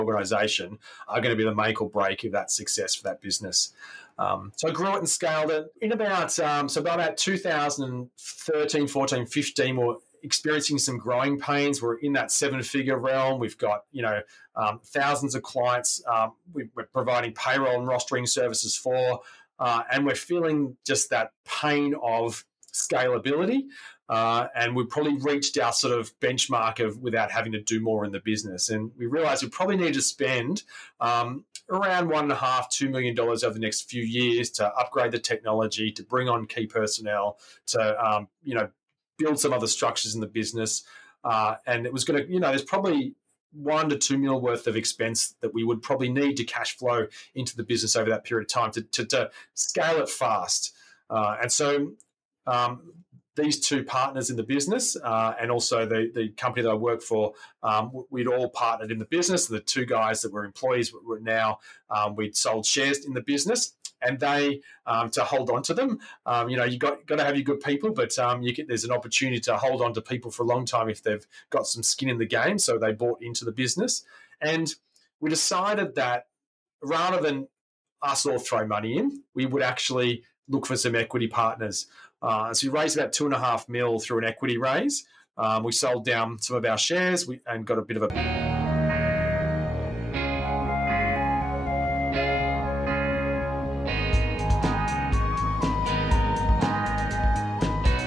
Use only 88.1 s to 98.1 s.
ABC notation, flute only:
X:1
M:4/4
L:1/16
Q:1/4=120
K:Abdor
V:1 name="Flute"
g4 e8- e2 z2 | z2 g2 f4 a2 g2 f4 | f4 d8- d2 z2 | z2 a2 a4 d'4 c'4 |
b4 a4 a4 c'3 z |]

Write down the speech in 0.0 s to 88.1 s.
organization are going to be the make or break of that success for that business. Um, so I grew it and scaled it in about, um, so about 2013, 14, 15, we're experiencing some growing pains. We're in that seven figure realm. We've got, you know, um, thousands of clients um, we, are providing payroll and rostering services for. Uh, and we're feeling just that pain of scalability. Uh, and we probably reached our sort of benchmark of without having to do more in the business. And we realized we probably need to spend um, around one and a half, two million dollars over the next few years to upgrade the technology, to bring on key personnel, to um, you know build some other structures in the business. Uh, and it was going to, you know, there's probably one to two mil worth of expense that we would probably need to cash flow into the business over that period of time to, to, to scale it fast. Uh, and so um, these two partners in the business uh, and also the, the company that I work for, um, we'd all partnered in the business. The two guys that were employees were now, um, we'd sold shares in the business. And they um, to hold on to them, um, you know, you got got to have your good people, but um, there's an opportunity to hold on to people for a long time if they've got some skin in the game. So they bought into the business, and we decided that rather than us all throw money in, we would actually look for some equity partners. Uh, so we raised about two and a half mil through an equity raise. Um, we sold down some of our shares we, and got a bit of a